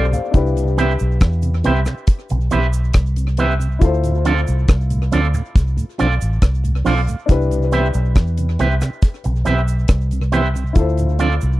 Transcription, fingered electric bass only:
0.00 0.12 B1 medium
0.35 0.96 C2 loud
1.01 1.20 B1 loud
1.22 1.61 E2 loud
1.66 1.86 C2 loud
2.31 2.50 B1 loud
2.53 2.92 B1 medium
2.95 3.78 C2 loud
3.82 4.44 D2 loud
4.49 4.68 C2 medium
4.69 5.09 C2 loud
5.14 5.33 D2 medium
5.56 5.76 C2 medium
6.01 6.20 B1 medium
6.22 6.41 A1 medium
6.43 6.83 C2 medium
6.86 7.06 B1 medium
7.30 7.91 C2 loud
7.95 8.14 B1 loud
8.16 8.56 E2 medium
8.60 8.80 C2 medium
9.26 9.45 B1 medium
9.47 9.87 B1 medium
9.89 10.72 C2 loud
10.76 11.38 D2 loud
11.43 11.60 C2 medium

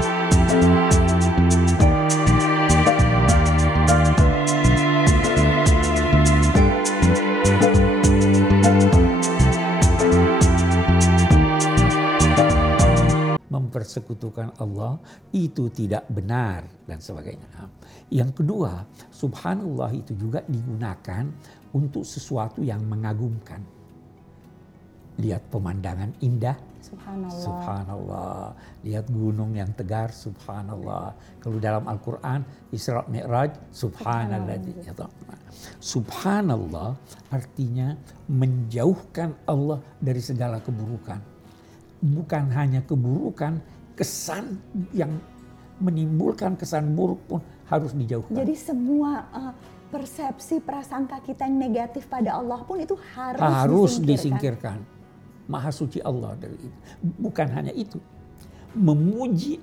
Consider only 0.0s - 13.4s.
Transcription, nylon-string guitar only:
0.00 0.44 F3 medium
0.00 0.44 C4 medium
0.00 0.45 G4 medium
0.00 0.45 A4 medium
0.00 0.45 E5 medium
0.47 1.77 F3 medium
0.47 1.77 C4 medium
0.47 1.77 G4 medium
0.47 1.78 A4 medium
0.47 1.78 E5 medium
1.79 2.81 D#3 medium
1.79 2.82 D#4 medium
1.79 2.82 G4 medium
1.79 2.83 D5 medium
1.79 2.83 G5 medium
2.85 3.26 D#3 medium
2.85 3.26 D#4 medium
2.85 3.26 G4 medium
2.85 3.26 D5 medium
2.85 3.26 F5 loud
3.28 3.85 D#3 medium
3.28 3.85 D#4 medium
3.28 3.85 G4 medium
3.28 3.85 D5 medium
3.28 3.85 F5 medium
3.87 4.14 D#3 medium
3.87 4.14 D#4 medium
3.87 4.15 G4 medium
3.87 4.15 D5 medium
3.87 4.15 F5 medium
4.16 5.19 D3 medium
4.16 5.19 D4 medium
4.16 5.20 F4 medium
4.16 5.20 B4 medium
4.16 5.21 E5 medium
5.22 6.52 D3 medium
5.22 6.52 D4 medium
5.22 6.52 F4 medium
5.22 6.53 E5 medium
6.54 7.57 G3 medium
6.54 7.57 D4 medium
6.54 7.57 A4 medium
6.54 7.58 G5 medium
7.60 8.59 G3 medium
7.60 8.60 D4 medium
7.60 8.60 A4 medium
7.60 8.61 B4 medium
7.60 8.61 F5 medium
8.62 8.90 G3 medium
8.62 8.90 D4 medium
8.62 8.90 A4 medium
8.62 8.90 B4 medium
8.62 8.90 F5 medium
8.92 9.94 F3 medium
8.92 9.95 C4 medium
8.92 9.95 G4 medium
8.92 9.95 A4 medium
8.92 9.96 E5 medium
9.98 11.27 F3 medium
9.98 11.27 C4 medium
9.98 11.28 G4 medium
9.98 11.28 A4 medium
9.98 11.28 E5 medium
11.29 12.32 D#3 medium
11.29 12.32 D#4 medium
11.29 12.33 G4 medium
11.29 12.34 G5 medium
12.37 12.77 D#3 medium
12.37 12.77 D#4 medium
12.37 12.77 G4 medium
12.37 12.77 D5 medium
12.37 12.77 F5 medium
12.79 13.35 D#3 medium
12.79 13.36 D#4 medium
12.79 13.36 G4 medium
12.79 13.36 D5 medium
12.79 13.36 F5 medium

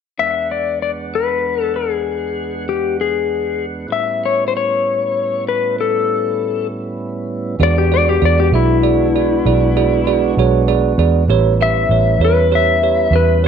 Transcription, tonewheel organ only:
0.18 3.87 E2 soft
0.18 3.87 G#3 soft
0.18 3.87 B3 soft
0.18 3.86 D4 soft
0.18 3.87 F#5 soft
3.88 7.56 A2 medium
3.88 7.56 G3 soft
3.88 7.56 B3 soft
3.88 7.56 C#4 soft
3.88 7.56 E4 soft
7.59 11.25 G#3 medium
7.59 11.25 B3 medium
7.59 11.25 D4 medium
7.59 11.25 F#4 medium
11.28 13.47 G3 medium
11.28 13.47 B3 medium
11.28 13.47 C#4 medium
11.28 13.47 E4 medium

